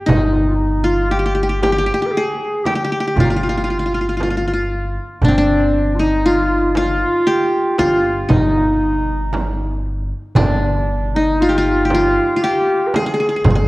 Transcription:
0.00 0.81 G4 medium
0.06 1.89 G1 medium
0.06 1.50 D#4 medium
0.06 0.17 D#4 medium
0.06 darbuka dum medium
0.06 frame drum medium
0.16 0.24 F4 medium
0.22 0.32 D#4 medium
0.31 0.39 F4 medium
0.37 0.50 D#4 medium
0.48 0.56 F4 medium
0.55 0.86 D#4 medium
0.84 2.18 F4 medium
0.84 1.09 F4 medium
1.10 1.58 G4 medium
1.10 1.19 G4 medium
1.19 1.25 G4 medium
1.26 1.34 G4 medium
1.35 1.42 G4 medium
1.43 1.49 G4 medium
1.49 1.62 G4 medium
1.61 2.08 G4 medium
1.61 1.72 G4 medium
1.61 darbuka tek medium
1.61 frame drum medium
1.72 1.78 G4 medium
1.78 1.86 G4 medium
1.86 1.94 G4 medium
1.94 2.02 G4 medium
2.02 2.23 G4 medium
2.06 2.13 B4 medium
2.11 2.65 G#4 medium
2.17 2.72 G#4 medium
2.64 3.18 G4 medium
2.64 2.75 G4 medium
2.64 darbuka tek medium
2.64 frame drum medium
2.75 2.84 G4 medium
2.84 2.91 G4 medium
2.92 3.00 G4 medium
3.00 3.07 G4 medium
3.07 4.33 G4 medium
3.16 4.96 G1 medium
3.16 3.25 F4 medium
3.16 3.30 F4 medium
3.16 frame drum medium
3.16 darbuka dum medium
3.24 3.34 D#4 medium
3.30 3.36 F4 medium
3.30 4.71 F4 medium
3.36 3.43 F4 medium
3.43 3.49 F4 soft
3.49 3.57 F4 medium
3.57 3.64 F4 soft
3.64 3.70 F4 medium
3.70 3.79 F4 soft
3.70 darbuka ka soft
3.79 3.85 F4 soft
3.86 3.94 F4 soft
3.94 4.00 F4 soft
4.01 4.08 F4 soft
4.09 4.16 F4 soft
4.17 4.22 F4 soft
4.17 darbuka tek medium
4.17 frame drum medium
4.23 4.30 F4 medium
4.30 4.37 F4 soft
4.37 4.47 F4 medium
4.48 4.53 F4 medium
4.54 5.88 F4 medium
5.21 7.02 G1 medium
5.21 5.35 D4 medium
5.21 5.37 D4 medium
5.21 frame drum medium
5.21 darbuka dum medium
5.28 6.88 C4 medium
5.35 5.97 D4 medium
5.35 6.05 D4 medium
5.95 6.02 F4 medium
5.99 7.44 D#4 medium
5.99 6.27 D#4 medium
6.26 6.76 F4 medium
6.26 6.77 F4 medium
6.51 darbuka ka soft
6.75 7.75 F4 medium
6.75 7.79 F4 medium
6.75 darbuka tek medium
6.75 frame drum medium
7.27 8.52 G4 medium
7.78 8.24 G1 medium
7.78 8.26 F4 medium
7.78 9.14 F4 medium
7.78 darbuka tek medium
7.78 frame drum medium
8.26 9.80 D#4 medium
8.26 8.33 F4 soft
8.30 10.11 G1 medium
8.30 9.85 D#4 medium
8.30 frame drum medium
8.30 darbuka dum medium
8.82 darbuka ka soft
9.33 darbuka tek medium
9.33 frame drum medium
10.35 12.17 G1 loud
10.35 11.22 D4 medium
10.35 11.16 D4 medium
10.35 darbuka dum medium
10.35 frame drum loud
11.14 11.41 D#4 medium
11.14 12.60 D#4 medium
11.40 11.53 F4 medium
11.40 11.57 F4 medium
11.49 11.85 G4 medium
11.54 11.88 F4 medium
11.58 11.94 F4 medium
11.65 darbuka ka soft
11.85 12.43 G4 medium
11.90 12.43 F4 medium
11.90 darbuka tek medium
11.90 frame drum medium
11.95 12.36 F4 medium
12.36 13.68 F4 medium
12.42 12.88 G4 medium
12.42 13.01 G4 medium
12.87 12.95 B4 medium
12.94 13.68 G#4 medium
12.94 13.06 G#4 medium
12.94 darbuka tek medium
12.94 frame drum medium
13.06 13.13 G#4 medium
13.13 13.19 G#4 medium
13.20 13.28 G#4 medium
13.29 13.36 G#4 medium
13.36 13.44 G#4 medium
13.44 13.68 G1 medium
13.44 13.50 G#4 medium
13.44 frame drum medium
13.44 darbuka dum medium
13.50 13.55 G#4 medium
13.55 13.68 G#4 medium

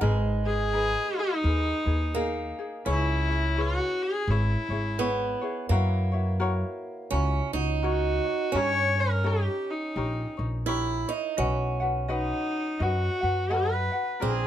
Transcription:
0.01 0.94 G#1 medium
0.01 2.10 G#3 medium
0.01 0.44 D#4 medium
0.01 0.44 G#4 medium
0.01 0.43 A#4 medium
0.01 0.43 B4 medium
0.44 0.72 D#4 soft
0.44 0.73 G#4 soft
0.44 1.20 G#4 loud
0.44 0.73 B4 soft
0.73 1.43 D#4 medium
0.73 1.45 G#4 medium
0.73 1.43 A#4 medium
0.73 1.46 B4 medium
1.19 2.59 D#4 loud
1.44 1.71 D#2 loud
1.44 1.86 D#4 medium
1.44 1.86 G#4 medium
1.44 1.85 A#4 medium
1.44 1.84 B4 medium
1.85 2.51 D#2 medium
1.85 2.14 D#4 soft
1.85 2.15 G#4 soft
1.85 2.14 B4 soft
2.15 2.88 A#3 medium
2.15 2.57 D#4 medium
2.15 2.58 G#4 medium
2.15 2.57 A#4 medium
2.59 2.86 D#4 soft
2.59 2.85 G#4 soft
2.85 3.78 C#2 medium
2.85 5.05 C#4 medium
2.85 3.28 E4 medium
2.85 3.28 G#4 medium
2.85 3.28 B4 medium
2.85 3.28 C#5 medium
2.90 3.62 E4 loud
3.29 3.57 E4 soft
3.29 3.56 G#4 soft
3.29 3.57 C#5 soft
3.57 4.28 E4 medium
3.57 4.04 F#4 medium
3.57 4.28 G#4 medium
3.57 4.27 B4 medium
3.57 4.30 C#5 medium
4.02 4.32 G#4 loud
4.27 4.55 G#1 loud
4.27 4.70 E4 medium
4.27 5.42 E4 medium
4.27 4.70 G#4 medium
4.27 4.70 B4 medium
4.27 4.69 C#5 medium
4.69 5.34 G#1 medium
4.69 4.98 E4 soft
4.69 4.98 G#4 soft
4.69 4.99 C#5 soft
4.98 5.69 B3 medium
4.98 5.41 E4 medium
4.98 5.41 G#4 medium
4.98 5.41 B4 medium
4.98 5.40 C#5 medium
5.41 5.70 E4 soft
5.41 5.71 G#4 soft
5.41 5.70 C#5 medium
5.69 6.62 F#2 medium
5.69 7.16 A#3 medium
5.69 6.12 E4 medium
5.69 6.12 F#4 medium
5.69 6.11 A#4 medium
5.69 6.11 C#5 medium
6.12 6.39 E4 soft
6.12 6.38 F#4 soft
6.12 6.39 C#5 medium
6.40 7.11 E4 medium
6.40 7.11 F#4 medium
6.40 7.11 A#4 medium
6.40 7.13 C#5 medium
7.10 7.39 C#2 medium
7.10 7.53 C#4 loud
7.10 7.54 E4 medium
7.10 7.53 F#4 medium
7.10 7.53 A#4 medium
7.10 7.52 C#5 medium
7.53 8.18 C#2 medium
7.53 8.52 D#4 medium
7.53 7.82 F#4 soft
7.53 7.82 C#5 medium
7.83 8.25 F#4 medium
7.83 8.59 F#4 medium
7.83 8.25 A#4 medium
7.83 8.23 C#5 medium
8.24 8.54 F#4 soft
8.24 8.53 C#5 soft
8.52 9.46 G2 loud
8.52 10.72 C#4 medium
8.52 8.96 D#4 medium
8.52 8.96 G4 medium
8.52 8.95 A#4 medium
8.52 8.94 C#5 medium
8.58 9.02 C#5 loud
8.96 9.23 D#4 soft
8.96 9.23 A#4 soft
8.96 9.24 C#5 soft
9.00 9.28 A#4 medium
9.23 9.96 D#4 medium
9.23 9.95 G4 medium
9.23 9.72 G4 medium
9.23 9.95 A#4 medium
9.23 9.96 C#5 medium
9.70 10.39 D#4 medium
9.96 10.23 A#1 medium
9.96 10.38 D#4 medium
9.96 10.38 G4 medium
9.96 10.37 A#4 medium
9.96 10.36 C#5 medium
10.37 11.03 A#1 medium
10.37 10.67 D#4 soft
10.37 10.67 A#4 soft
10.37 10.66 C#5 medium
10.66 11.10 E4 medium
10.66 11.07 G4 medium
10.66 11.08 A#4 medium
10.66 11.07 C#5 medium
11.08 11.35 D#4 medium
11.08 11.37 D#4 soft
11.08 11.38 A#4 soft
11.08 11.37 C#5 medium
11.37 12.30 B1 medium
11.37 14.30 C#4 medium
11.37 11.80 F#4 medium
11.37 11.80 B4 medium
11.37 11.79 D#5 medium
11.37 11.79 F#5 medium
11.80 12.08 F#4 soft
11.80 12.08 B4 soft
11.80 12.09 F#5 medium
12.08 12.85 D#4 medium
12.08 12.79 F#4 medium
12.08 12.79 B4 medium
12.08 12.78 D#5 medium
12.08 12.80 F#5 medium
12.79 13.07 F#2 medium
12.79 13.22 F#4 medium
12.79 13.57 F#4 medium
12.79 13.22 B4 medium
12.79 13.22 D#5 medium
12.79 13.20 F#5 medium
13.21 13.88 F#2 medium
13.21 13.49 F#4 soft
13.21 13.49 B4 soft
13.21 13.49 F#5 medium
13.50 13.93 F#4 medium
13.50 13.92 B4 medium
13.50 13.92 D#5 medium
13.50 13.91 F#5 medium
13.56 14.10 B4 medium
13.92 14.20 F#4 soft
13.92 14.21 B4 soft
13.92 14.21 F#5 soft
14.20 14.47 A#1 medium
14.20 14.47 C4 medium
14.20 14.47 F4 medium
14.20 14.47 G#4 medium
14.20 14.47 A#4 medium
14.20 14.47 D5 medium
14.27 14.47 G#4 medium

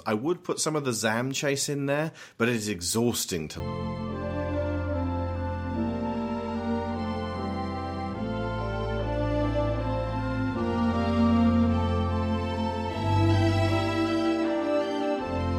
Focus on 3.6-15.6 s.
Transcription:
3.60 8.13 F1 soft
3.60 4.50 F2 soft
3.60 4.08 F3 soft
3.60 4.07 A3 soft
3.60 4.08 A3 soft
3.60 4.07 A4 medium
3.60 4.07 C6 soft
3.67 4.12 D6 soft
4.10 4.92 F3 soft
4.10 4.93 D4 soft
4.10 4.94 D4 medium
4.10 4.55 G4 soft
4.10 4.93 D5 medium
4.10 4.92 A5 soft
4.10 4.53 C6 soft
4.53 4.95 F4 soft
4.53 4.94 A#5 soft
4.93 5.74 F3 soft
4.93 5.75 C4 soft
4.93 5.76 C4 soft
4.93 5.37 E4 soft
4.93 5.76 C5 soft
4.93 6.52 A5 soft
4.93 5.33 A5 soft
5.34 5.75 D4 soft
5.34 6.52 A5 soft
5.74 6.54 G3 soft
5.74 6.93 A#3 soft
5.74 6.93 A#3 medium
5.74 6.04 C4 soft
5.74 6.17 C4 soft
5.74 6.04 E4 soft
5.74 6.93 A#4 medium
6.16 6.57 E4 soft
6.55 6.98 G3 soft
6.55 7.37 D4 soft
6.55 8.17 G5 soft
6.55 6.95 A#5 soft
6.95 7.36 F3 soft
6.95 7.36 A3 soft
6.95 7.36 A3 medium
6.95 7.37 A4 medium
6.95 8.14 C6 soft
7.36 7.76 E3 soft
7.36 8.15 G3 medium
7.36 8.17 G3 soft
7.36 8.14 C4 soft
7.36 8.17 G4 medium
7.77 8.20 E3 soft
8.15 10.52 A1 medium
8.15 8.60 F3 soft
8.15 9.02 A3 medium
8.15 9.00 A3 medium
8.15 8.48 C4 soft
8.15 9.02 F4 medium
8.15 8.48 F4 soft
8.15 9.00 A4 medium
8.15 8.58 F5 soft
8.15 9.00 C6 soft
8.59 9.04 G3 soft
8.59 9.02 G5 soft
9.00 9.44 F3 medium
9.00 9.43 D4 medium
9.00 9.78 D4 medium
9.00 9.80 D4 medium
9.00 9.80 D5 medium
9.00 10.23 A5 soft
9.00 9.78 A5 soft
9.42 9.82 E3 medium
9.42 9.82 C4 soft
9.79 10.30 F3 soft
9.79 10.56 C4 medium
9.79 10.20 E4 medium
9.79 10.56 C5 medium
9.79 10.55 A5 soft
10.19 10.55 F4 medium
10.55 12.93 F1 medium
10.55 10.94 F3 medium
10.55 11.70 A#3 medium
10.55 11.71 A#3 medium
10.55 10.83 C4 medium
10.55 10.95 D4 medium
10.55 10.83 F4 medium
10.55 11.69 A#4 medium
10.55 10.94 G5 medium
10.55 12.06 D6 medium
10.93 11.34 G3 medium
10.93 13.43 C4 medium
10.93 11.31 F5 medium
11.32 12.92 F3 medium
11.32 11.70 F5 medium
11.69 12.08 A3 medium
11.69 12.08 A4 medium
11.69 12.10 G5 medium
12.09 12.91 A3 medium
12.09 12.91 A4 medium
12.09 12.93 A5 medium
12.09 12.50 C6 medium
12.50 12.92 A#5 medium
12.91 13.58 G1 medium
12.91 13.71 E3 medium
12.91 15.17 A#3 medium
12.91 15.17 E4 medium
12.91 14.46 E4 medium
12.91 14.43 E4 medium
12.91 14.46 E5 loud
12.91 13.30 A5 medium
12.91 13.11 A#5 medium
13.12 13.32 E6 medium
13.30 13.67 G5 medium
13.30 13.51 G6 medium
13.51 13.70 E6 soft
13.68 14.07 G3 medium
13.68 14.46 E4 medium
13.68 15.18 G5 medium
13.68 13.89 A#5 soft
13.89 14.08 E6 medium
14.07 15.19 G3 medium
14.07 14.27 G6 medium
14.27 14.46 E6 soft
14.45 15.21 D4 medium
14.45 15.22 G4 medium
14.45 15.20 D5 medium
14.45 14.65 A#5 medium
14.65 14.84 E6 medium
14.83 15.02 G6 medium
15.01 15.21 E6 soft
15.19 15.58 F1 medium
15.19 15.58 F3 medium
15.19 15.58 A3 medium
15.19 15.58 C4 medium
15.19 15.58 F4 medium
15.19 15.58 A4 medium
15.19 15.58 C5 medium
15.19 15.58 A5 medium
15.19 15.38 A5 medium
15.39 15.58 C6 soft

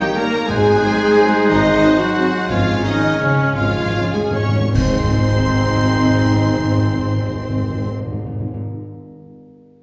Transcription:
0.00 0.17 G3 loud
0.00 0.51 A#3 medium
0.00 0.45 D#4 medium
0.00 0.17 G4 loud
0.00 0.45 C#5 loud
0.00 0.17 G5 loud
0.00 0.24 G6 medium
0.17 0.30 G3 medium
0.17 0.49 A#3 loud
0.17 0.29 A#3 medium
0.17 0.49 A#4 loud
0.17 0.50 A#4 loud
0.17 0.50 A#5 loud
0.49 0.77 G#1 medium
0.49 0.96 G#2 loud
0.49 1.47 G#3 loud
0.49 2.49 G#3 loud
0.49 2.34 D#4 medium
0.49 1.47 G#4 loud
0.49 1.48 G#4 loud
0.49 2.47 C5 loud
0.49 1.49 G#5 loud
0.49 2.46 F#6 medium
0.83 0.96 F#3 medium
0.83 0.96 C4 medium
1.19 1.30 F#3 medium
1.19 1.30 C4 medium
1.49 1.77 G#1 loud
1.49 2.00 D#3 loud
1.49 2.00 D#4 loud
1.49 1.99 D#5 loud
1.82 1.95 F#3 medium
1.82 1.95 C4 medium
1.99 2.49 F#3 loud
1.99 2.35 F#4 medium
1.99 2.50 F#4 loud
1.99 2.50 F#5 loud
2.16 2.29 F#3 medium
2.16 2.29 C4 medium
2.49 2.78 G#1 loud
2.49 2.56 G#2 soft
2.49 2.84 F3 loud
2.49 4.51 G#3 medium
2.49 4.52 C#4 loud
2.49 2.83 F4 loud
2.49 2.84 F4 loud
2.49 4.52 C#5 loud
2.49 2.84 F5 loud
2.49 4.56 F6 medium
2.64 2.71 G#2 soft
2.72 2.78 G#2 soft
2.83 3.20 D#3 loud
2.83 2.98 F3 medium
2.83 2.98 C#4 medium
2.83 3.20 D#4 loud
2.83 3.21 D#4 loud
2.83 3.20 D#4 loud
2.83 3.21 D#5 loud
2.88 2.95 G#2 medium
2.96 3.03 G#2 medium
3.04 3.12 G#2 medium
3.13 3.20 G#2 medium
3.20 3.28 G#2 medium
3.20 3.56 C#3 medium
3.20 3.34 F3 medium
3.20 3.56 C#4 loud
3.20 3.56 C#4 medium
3.20 3.35 C#4 medium
3.20 3.57 C#5 loud
3.30 3.36 G#2 medium
3.38 3.44 G#2 medium
3.45 3.52 G#2 medium
3.53 3.59 G#2 medium
3.53 4.14 F4 loud
3.53 4.13 F4 loud
3.57 3.88 G#1 medium
3.57 3.67 G#2 medium
3.57 4.13 F3 medium
3.57 4.14 F5 loud
3.69 3.76 G#2 medium
3.77 3.85 G#2 medium
3.86 3.93 G#2 medium
3.94 4.02 G#2 medium
3.94 4.09 F3 medium
3.94 4.09 C#4 medium
4.04 4.11 G#2 loud
4.12 4.20 G#2 medium
4.12 4.22 G#3 medium
4.12 4.34 G#4 medium
4.12 4.35 G#4 medium
4.12 4.35 G#4 loud
4.12 4.35 G#5 medium
4.21 4.29 G#2 loud
4.30 4.38 G#2 loud
4.30 4.75 C#5 medium
4.35 4.50 F3 medium
4.35 4.74 C#4 medium
4.35 4.50 C#4 medium
4.35 4.74 C#5 medium
4.35 4.75 C#5 medium
4.35 4.75 C#6 loud
4.39 4.47 G#2 loud
4.49 4.57 G#2 loud
4.59 4.67 G#2 loud
4.74 7.90 G#1 medium
4.74 4.82 G#2 medium
4.74 7.90 D#3 medium
4.74 7.90 G#3 medium
4.74 7.89 C4 medium
4.74 7.89 C4 loud
4.74 7.90 C4 medium
4.74 7.90 D#4 medium
4.74 7.90 C5 loud
4.74 7.90 C5 medium
4.74 7.90 C6 loud
4.74 7.90 C6 medium
4.74 concert bass drum medium
4.74 crash medium
4.83 4.90 G#2 medium
4.90 4.97 G#2 loud
4.97 5.04 G#2 medium
5.04 5.11 G#2 loud
5.11 5.17 G#2 medium
5.17 5.24 G#2 medium
5.25 5.32 G#2 medium
5.32 5.39 G#2 medium
5.39 5.46 G#2 medium
5.46 5.53 G#2 medium
5.53 5.60 G#2 medium
5.60 5.67 G#2 medium
5.68 5.74 G#2 medium
5.74 5.81 G#2 loud
5.82 5.89 G#2 medium
5.89 5.95 G#2 medium
5.95 6.02 G#2 medium
6.03 6.10 G#2 loud
6.10 6.17 G#2 medium
6.17 6.24 G#2 medium
6.24 6.31 G#2 medium
6.31 6.37 G#2 loud
6.37 6.44 G#2 medium
6.44 6.51 G#2 medium
6.51 6.58 G#2 medium
6.58 6.64 G#2 medium
6.64 6.71 G#2 medium
6.71 6.78 G#2 medium
6.78 6.85 G#2 medium
6.85 6.92 G#2 medium
6.93 6.99 G#2 medium
6.99 7.06 G#2 medium
7.06 7.13 G#2 medium
7.14 7.21 G#2 medium
7.21 7.28 G#2 medium
7.28 7.35 G#2 medium
7.35 7.42 G#2 medium
7.42 7.49 G#2 medium
7.49 7.56 G#2 medium
7.56 7.63 G#2 medium
7.63 7.70 G#2 medium
7.70 7.77 G#2 loud
7.77 7.83 G#2 medium
7.84 7.91 G#2 medium
7.91 7.98 G#2 medium
7.98 8.05 G#2 loud
8.05 8.12 G#2 medium
8.12 8.19 G#2 loud
8.19 8.26 G#2 medium
8.26 8.33 G#2 medium
8.33 8.40 G#2 medium
8.40 8.47 G#2 medium
8.47 8.54 G#2 medium
8.54 8.61 G#2 medium

